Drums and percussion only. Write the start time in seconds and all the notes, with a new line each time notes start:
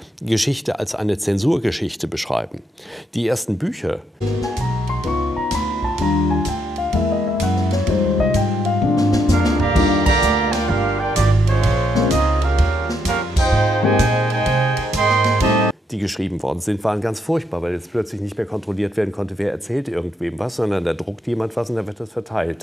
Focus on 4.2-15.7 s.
4.26 snare
4.42 snare
4.56 kick, hi-hat pedal, ride
4.87 ride
5.03 kick, ride
5.51 kick, snare, hi-hat pedal, ride
5.82 kick
5.98 kick, ride
6.45 kick, hi-hat pedal, ride
6.76 ride
6.93 kick, ride
7.40 kick, hi-hat pedal, ride
7.56 snare
7.71 snare, ride
7.87 kick, ride
8.18 kick
8.34 kick, hi-hat pedal, ride
8.65 ride
8.82 high tom
8.97 snare
9.12 snare
9.28 snare, hi-hat pedal
9.44 snare
9.59 floor tom
9.76 kick, crash
10.06 kick, crash
10.22 hi-hat pedal
10.53 snare, ride
10.70 kick
11.16 kick, hi-hat pedal, ride
11.47 ride
11.63 kick, ride
11.95 snare
12.11 kick, hi-hat pedal, ride
12.41 ride
12.58 ride
12.89 snare
13.05 kick, hi-hat pedal, ride
13.36 kick, crash
13.99 kick, hi-hat pedal, ride
14.30 ride
14.46 kick, ride
14.77 ride
14.93 kick, hi-hat pedal, ride
15.09 snare
15.24 snare, ride
15.40 kick, ride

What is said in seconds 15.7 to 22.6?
die geschrieben worden sind, waren ganz furchtbar, weil jetzt plötzlich nicht mehr kontrolliert werden konnte, wer erzählt irgendwem was, sondern da druckt jemand was und dann wird das verteilt.